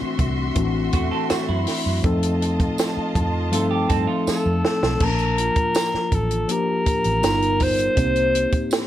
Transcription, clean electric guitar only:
0.93 1.11 A3 medium
0.93 1.11 F#4 medium
1.11 1.30 C4 medium
1.11 1.29 A4 medium
1.30 1.48 A3 medium
1.30 1.48 F#4 medium
1.49 2.02 E4 medium
3.52 3.70 A3 medium
3.52 3.70 F4 medium
3.71 3.89 G4 medium
3.89 4.07 C4 medium
3.89 4.07 A4 medium
4.07 4.97 A3 medium
4.07 4.96 F4 medium

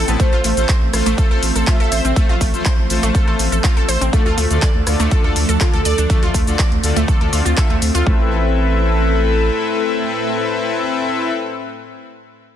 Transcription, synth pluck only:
0.08 0.13 B3 medium
0.20 0.28 A3 loud
0.33 0.40 F4 loud
0.44 0.50 A3 medium
0.69 0.74 C5 medium
1.06 1.14 A3 loud
1.18 1.27 A4 loud
1.31 1.39 A4 medium
1.56 1.67 A4 medium
1.67 1.76 F4 loud
1.80 1.85 A4 loud
1.92 2.04 C5 loud
2.05 2.09 C4 medium
2.16 2.25 A3 loud
2.29 2.37 F4 loud
2.41 2.46 A3 medium
2.66 2.71 C5 medium
3.03 3.11 A3 loud
3.15 3.23 A4 loud
3.28 3.35 A4 medium
3.52 3.63 A4 medium
3.64 3.73 F4 loud
3.77 3.81 A4 loud
3.88 4.01 C5 loud
4.01 4.06 C4 medium
4.13 4.22 A3 loud
4.26 4.34 F4 loud
4.38 4.43 A3 medium
4.62 4.67 D5 medium
5.00 5.08 A3 loud
5.11 5.20 A4 loud
5.24 5.32 A4 medium
5.49 5.60 A4 medium
5.61 5.69 F4 loud
5.74 5.78 A4 loud
5.85 5.97 D5 loud
5.98 6.03 D4 medium
6.10 6.18 A3 loud
6.23 6.31 F4 loud
6.34 6.40 A3 medium
6.59 6.64 D5 medium
6.96 7.04 A3 loud
7.08 7.17 A4 loud
7.21 7.29 A4 medium
7.33 7.44 F4 medium
7.45 7.53 F4 medium
7.57 7.66 A4 loud
7.70 7.78 A3 medium
7.95 8.06 F4 loud
8.06 8.29 A3 loud

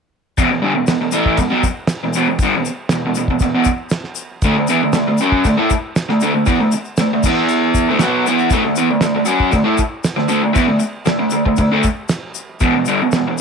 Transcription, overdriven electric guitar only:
0.38 0.50 E2 loud
0.38 0.50 B2 loud
0.51 0.62 E2 medium
0.51 0.63 B2 medium
0.62 0.74 G2 loud
0.62 0.75 D3 loud
0.75 0.87 E2 medium
0.75 0.88 B2 medium
0.89 1.00 E2 medium
0.89 1.00 B2 medium
1.01 1.14 E2 medium
1.01 1.12 B2 medium
1.12 1.38 A2 medium
1.12 1.38 E3 loud
1.12 1.38 A3 loud
1.38 1.51 E2 medium
1.38 1.50 B2 medium
1.51 1.63 B2 loud
1.51 1.64 F#3 loud
1.64 muted overdriven electric guitar stroke medium
2.03 2.14 E2 medium
2.03 2.15 B2 medium
2.15 2.27 E2 medium
2.15 2.28 B2 loud
2.28 2.41 E2 medium
2.28 2.41 B2 medium
2.43 2.53 G2 loud
2.43 2.54 D3 loud
2.56 2.67 E2 medium
2.56 2.68 B2 medium
2.68 muted overdriven electric guitar stroke medium
2.92 3.04 E2 medium
2.92 3.04 B2 medium
3.06 3.17 E2 medium
3.06 3.16 B2 medium
3.17 3.29 E2 medium
3.17 3.29 B2 medium
3.30 3.41 E2 medium
3.30 3.41 B2 medium
3.42 3.53 E2 medium
3.42 3.54 B2 medium
3.55 3.66 E2 medium
3.55 3.67 B2 loud
4.44 4.56 D3 loud
4.44 4.56 A3 loud
4.57 4.69 D3 medium
4.57 4.69 A3 medium
4.69 4.81 E3 loud
4.69 4.81 B3 loud
4.82 4.93 D3 medium
4.82 4.94 A3 medium
4.94 5.06 D3 medium
4.94 5.06 A3 medium
5.07 5.20 D3 medium
5.07 5.20 A3 medium
5.21 5.45 F#3 medium
5.21 5.45 C#4 medium
5.21 5.46 F#4 medium
5.46 5.58 D3 medium
5.46 5.56 A3 medium
5.58 5.70 A3 loud
5.58 5.70 E4 loud
5.72 muted overdriven electric guitar stroke medium
6.09 6.21 D3 medium
6.09 6.22 A3 medium
6.23 6.33 D3 loud
6.23 6.33 A3 loud
6.34 6.46 D3 medium
6.34 6.47 A3 medium
6.46 6.59 E3 loud
6.46 6.59 B3 loud
6.60 6.73 D3 medium
6.60 6.73 A3 medium
6.74 muted overdriven electric guitar stroke medium
7.00 7.12 D3 medium
7.00 7.12 A3 medium
7.13 7.25 D3 medium
7.13 7.25 A3 medium
7.26 7.88 E3 medium
7.26 7.88 B3 loud
7.26 7.89 E4 loud
7.89 8.00 D3 medium
7.89 8.01 A3 loud
8.01 8.26 B2 medium
8.01 8.26 F#3 loud
8.01 8.27 B3 loud
8.27 8.51 E3 medium
8.27 8.52 B3 medium
8.27 8.52 E4 loud
8.52 8.62 D3 medium
8.52 8.63 A3 loud
8.63 8.77 D3 medium
8.63 8.77 A3 medium
8.78 8.89 E3 medium
8.78 8.90 B3 loud
8.90 9.01 D3 medium
8.90 9.01 A3 medium
9.02 9.14 D3 medium
9.02 9.15 A3 medium
9.15 9.25 D3 medium
9.15 9.27 A3 medium
9.25 9.51 F#3 loud
9.25 9.52 C#4 loud
9.25 9.53 F#4 loud
9.52 9.66 D3 medium
9.52 9.63 A3 medium
9.64 9.78 A3 medium
9.64 9.78 E4 loud
9.77 muted overdriven electric guitar stroke medium
10.17 10.27 D3 medium
10.17 10.28 A3 medium
10.29 10.42 D3 loud
10.29 10.42 A3 loud
10.43 10.53 D3 medium
10.43 10.55 A3 medium
10.53 10.67 E3 loud
10.53 10.67 B3 loud
10.68 10.78 D3 medium
10.68 10.81 A3 medium
10.80 muted overdriven electric guitar stroke medium
11.06 11.18 D3 medium
11.06 11.18 A3 medium
11.19 11.31 D3 medium
11.19 11.32 A3 medium
11.32 11.45 D3 medium
11.32 11.44 A3 medium
11.45 11.57 D3 medium
11.45 11.58 A3 medium
11.58 11.70 D3 medium
11.58 11.71 A3 medium
11.72 11.84 D3 medium
11.72 11.84 A3 loud
12.61 12.73 E2 loud
12.61 12.74 B2 loud
12.76 12.87 E2 medium
12.76 12.88 B2 medium
12.88 13.00 G2 loud
12.88 13.00 D3 loud
13.02 13.14 E2 medium
13.02 13.14 B2 medium
13.16 13.26 E2 medium
13.16 13.27 B2 medium
13.27 13.39 E2 medium
13.27 13.39 B2 medium

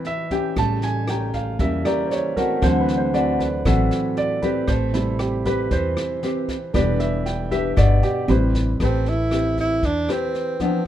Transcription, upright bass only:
0.56 1.55 A1 loud
1.59 1.83 E2 medium
2.62 3.61 D2 loud
3.65 3.89 A1 medium
4.68 5.67 A1 loud
5.71 5.95 E2 medium
6.74 7.73 E1 loud
7.77 8.01 G1 loud
8.28 8.76 A1 loud
8.80 9.79 A1 loud
9.83 10.07 E2 medium

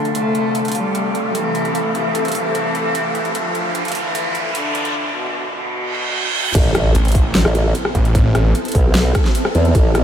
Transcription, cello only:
0.15 0.67 A3 loud
0.75 1.27 G3 loud
1.35 1.87 E3 medium
1.95 2.24 E3 medium
2.35 3.27 E3 loud
3.35 3.87 F3 loud
3.95 4.47 E3 medium
4.55 5.07 D3 loud
5.15 5.44 B2 medium
5.55 6.47 B2 loud

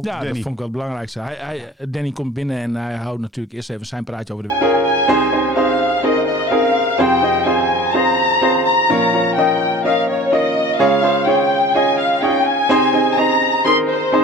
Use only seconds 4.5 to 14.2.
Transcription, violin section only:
4.50 4.83 G#5 medium
4.84 5.52 G#5 medium
5.56 6.03 F5 medium
6.04 6.26 D#5 medium
6.27 6.49 D#5 medium
6.51 6.99 F5 medium
6.99 7.46 G5 medium
7.46 7.94 G#5 medium
7.93 8.64 A#5 medium
8.65 9.33 A#5 medium
9.37 9.84 G5 medium
9.85 10.07 F5 medium
10.09 10.31 C#5 medium
10.33 10.80 D#5 medium
10.80 11.28 F5 medium
11.28 11.75 G5 medium
11.75 11.99 G#5 loud
11.99 12.21 F5 medium
12.22 12.46 G5 medium
12.46 13.18 G#5 loud
13.18 13.65 A#5 medium
13.65 13.76 C6 loud
13.89 14.23 C5 medium

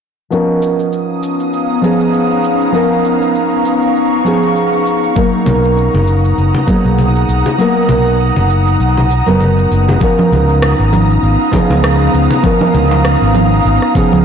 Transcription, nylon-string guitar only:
0.30 1.79 F3 medium
0.30 1.80 B3 medium
0.30 1.80 C#4 medium
0.30 1.81 D#4 medium
0.30 1.81 A#4 medium
1.82 2.70 F3 medium
1.82 2.71 B3 medium
1.82 2.71 C#4 medium
1.82 2.71 D#4 medium
1.82 2.72 G#4 medium
2.72 4.21 F3 medium
2.72 4.22 B3 medium
2.72 4.22 C#4 medium
2.72 4.22 D#4 medium
2.72 4.23 A#4 medium
4.24 5.13 F3 medium
4.24 5.13 B3 medium
4.24 5.13 C#4 medium
4.24 5.14 D#4 medium
4.24 5.14 G#4 medium
5.15 6.64 F#3 medium
5.15 6.65 A#3 medium
5.15 6.65 B3 medium
5.15 6.65 D#4 medium
5.15 6.66 A#4 medium
6.67 7.55 F#3 medium
6.67 7.55 A#3 medium
6.67 7.56 B3 medium
6.67 7.56 D#4 medium
6.67 7.57 G#4 medium
7.58 9.07 F#3 medium
7.58 9.07 A#3 medium
7.58 9.07 B3 medium
7.58 9.08 D#4 medium
7.58 9.08 A#4 medium
9.26 9.98 F#3 medium
9.26 9.98 B3 medium
9.26 9.99 D#4 medium
9.26 9.98 A#4 medium
9.26 9.99 B4 medium
10.00 11.49 F3 medium
10.00 11.49 B3 medium
10.00 11.50 C#4 medium
10.00 11.50 D#4 medium
10.00 11.51 A#4 medium
11.51 12.40 F3 medium
11.51 12.40 B3 medium
11.51 12.41 C#4 medium
11.51 12.41 D#4 medium
11.51 12.41 G#4 medium
12.43 13.92 F3 medium
12.43 13.92 B3 medium
12.43 13.92 C#4 medium
12.43 13.93 D#4 medium
12.43 13.93 A#4 medium
13.95 14.24 F3 medium
13.95 14.24 B3 medium
13.95 14.24 C#4 medium
13.95 14.24 D#4 medium
13.95 14.24 G#4 medium

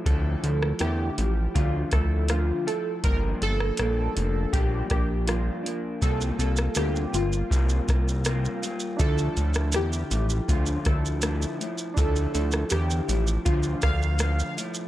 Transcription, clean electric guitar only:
0.05 0.43 D3 medium
0.05 0.43 F3 medium
0.05 0.43 A3 medium
0.05 0.41 E4 medium
0.42 0.81 F3 soft
0.42 0.81 A3 soft
0.42 0.80 E4 soft
0.80 1.18 D3 medium
0.80 1.17 A3 medium
0.80 1.16 E4 medium
1.17 1.54 F3 soft
1.17 1.55 A3 soft
1.17 1.55 E4 soft
1.54 1.92 D3 medium
1.54 1.93 F3 medium
1.54 1.92 A3 medium
1.92 2.29 F3 soft
1.92 2.30 A3 soft
1.92 2.29 E4 medium
2.29 2.66 D3 medium
2.29 2.67 F3 medium
2.29 2.66 A3 medium
2.66 3.03 F3 soft
2.66 3.04 A3 soft
2.66 3.04 E4 medium
3.03 3.41 G2 medium
3.03 3.41 F3 medium
3.03 3.41 A#3 medium
3.03 3.40 D4 medium
3.41 3.78 F3 soft
3.41 3.79 A#3 medium
3.41 3.78 D4 soft
3.79 4.16 G2 soft
3.79 4.16 F3 medium
3.79 4.16 A#3 medium
3.79 4.14 D4 medium
4.15 4.52 F3 soft
4.15 4.53 A#3 soft
4.15 4.53 D4 soft
4.52 4.90 G2 medium
4.52 4.90 F3 medium
4.52 4.90 A#3 medium
4.52 4.88 D4 medium
4.89 5.27 F3 soft
4.89 5.28 A#3 medium
4.89 5.27 D4 medium
5.27 5.64 G2 medium
5.27 5.65 F3 medium
5.27 5.64 A#3 medium
5.27 5.62 D4 medium
5.63 6.02 F3 soft
5.63 6.01 A#3 soft
5.63 6.01 D4 soft
6.01 6.39 C3 medium
6.01 6.39 G3 medium
6.01 6.38 A#3 medium
6.01 6.37 F4 medium
6.38 6.75 G3 soft
6.38 6.76 A#3 soft
6.38 6.76 F4 soft
6.75 7.13 C3 medium
6.75 7.13 G3 medium
6.75 7.12 A#3 medium
6.75 7.11 F4 medium
7.12 7.49 G3 soft
7.12 7.50 A#3 soft
7.12 7.50 F4 medium
7.50 7.88 C3 medium
7.50 7.88 G3 medium
7.50 7.87 A#3 medium
7.50 7.86 F4 medium
7.87 8.25 G3 soft
7.87 8.26 A#3 soft
7.87 8.25 F4 medium
8.25 8.62 C3 medium
8.25 8.63 G3 medium
8.25 8.62 A#3 medium
8.25 8.61 F4 medium
8.62 9.00 G3 soft
8.62 9.00 A#3 medium
8.62 9.00 F4 medium
8.99 9.37 D3 medium
8.99 9.37 F3 medium
8.99 9.37 A3 medium
8.99 9.36 E4 medium
9.37 9.75 F3 soft
9.37 9.75 A3 medium
9.37 9.74 E4 medium
9.74 10.11 D3 medium
9.74 10.11 A3 medium
9.74 10.10 E4 medium
10.11 10.47 F3 soft
10.11 10.48 A3 soft
10.11 10.48 E4 medium
10.48 10.86 D3 medium
10.48 10.86 F3 medium
10.48 10.85 A3 medium
10.85 11.22 F3 soft
10.85 11.23 A3 medium
10.85 11.23 E4 medium
11.22 11.60 D3 medium
11.22 11.60 F3 medium
11.22 11.60 A3 medium
11.22 11.58 E4 medium
11.59 11.96 F3 soft
11.59 11.97 A3 soft
11.59 11.97 E4 medium
11.97 12.34 D3 medium
11.97 12.35 F3 medium
11.97 12.34 A3 medium
11.97 12.33 E4 medium
12.34 12.73 F3 soft
12.34 12.71 A3 soft
12.34 12.71 E4 medium
12.71 13.08 D3 medium
12.71 13.08 A3 medium
12.71 13.06 E4 medium
13.08 13.45 F3 soft
13.08 13.46 A3 medium
13.08 13.45 E4 medium
13.46 13.83 D3 medium
13.46 13.83 F3 medium
13.46 13.83 A3 medium
13.84 14.19 F3 soft
13.84 14.20 A3 soft
14.19 14.57 D3 medium
14.19 14.58 F3 medium
14.19 14.57 A3 medium
14.57 14.88 F3 soft
14.57 14.88 A3 soft
14.57 14.88 E4 medium

